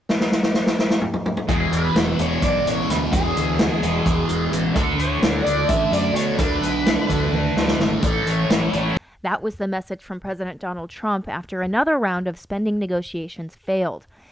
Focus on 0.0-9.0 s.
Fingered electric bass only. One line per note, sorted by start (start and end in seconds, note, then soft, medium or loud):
1.49 1.66 E1 medium
1.71 1.88 E1 medium
1.95 2.12 E1 medium
2.19 2.36 E1 medium
2.43 2.60 B1 medium
2.66 2.83 A1 medium
2.88 3.06 D2 medium
3.13 3.30 E1 medium
3.35 3.70 D2 medium
3.82 4.00 E1 medium
4.06 4.23 E1 medium
4.28 4.46 E1 medium
4.52 4.69 A1 medium
4.76 4.93 D2 medium
4.98 5.15 D2 medium
5.21 5.39 D2 medium
5.45 5.63 D2 medium
5.69 5.86 A1 medium
5.91 6.09 F#2 medium
6.14 6.32 B2 medium
6.39 6.56 D2 medium
6.61 6.96 B1 medium
7.10 7.27 D2 medium
7.32 7.49 D2 medium
7.55 7.73 D2 medium
7.78 7.96 G#1 medium
8.03 8.20 A1 medium
8.27 8.44 A1 medium
8.50 8.67 A1 medium
8.73 8.90 A1 medium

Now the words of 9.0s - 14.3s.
That was the message from President Donald Trump after another round of spending negotiations failed.